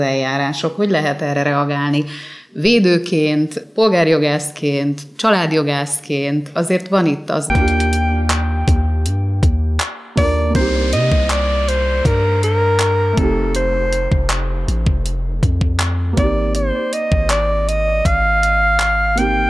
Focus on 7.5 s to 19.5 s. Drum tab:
HH |x-x-x-x-----x-----x-----x-----x-----x-----o-----|x-----x-----x-----x-----x-----x-----x-----x-----|x-----x-----x-----x-----x-----x-----x-----x-----|x-----x-----x-----x-----x-----x-----x-----x-----|
CP |------------x-----------------------x-----------|------------x-----------------------x-----------|------------x-----------------------x-----------|------------x-----------------------x-----------|
BD |o-----------------o-----------o-----------o-----|o--------o--------------o-----------------o-----|---------o-----------o--------o--o--------o-----|---------o--------------o-----------------------|